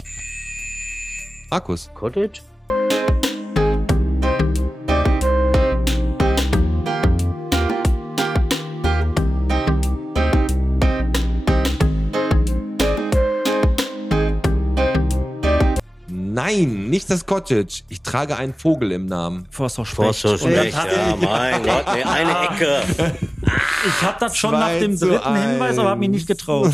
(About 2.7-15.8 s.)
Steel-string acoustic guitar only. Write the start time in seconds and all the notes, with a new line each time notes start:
2.90 C4 D#4 G#4
3.56 C4 D#4 G#4
3.74 muted steel-string acoustic guitar stroke
4.22 C4 D#4 G4
4.88 C4 D#4 G4
5.06 C4 D#4 G4
5.54 C4 D#4 G4
6.20 C4 D#4 G4
6.86 A#3 F4 G4
7.52 A#3 F4 G4
7.69 A#3 F4 G4
8.17 A#3 F4 G4
8.84 A#3 F4 G4
9.01 muted steel-string acoustic guitar stroke
9.49 C4 D#4 G4
10.15 C4 D#4 G4
10.33 C4 D#4 G4
10.82 C4 D#4 G4
11.47 C4 D#4 G4
12.13 C4 D#4 G#4
12.79 C4 D#4 G#4
12.97 C4 D#4 G#4
13.45 C4 D#4 G#4
14.11 C4 D#4 G#4
14.29 muted steel-string acoustic guitar stroke
14.77 C4 D#4 G4
15.43 C4 D#4 G4
15.60 C4 D#4 G4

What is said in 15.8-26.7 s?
Nein, nicht das Cottage. Ich trage einen Vogel im Namen. Forster Specht. Forster Specht, ja, mein Gott, nee, eine Ecke. Ich habe das schon nach dem dritten Hinweis, aber habe mich nicht getraut.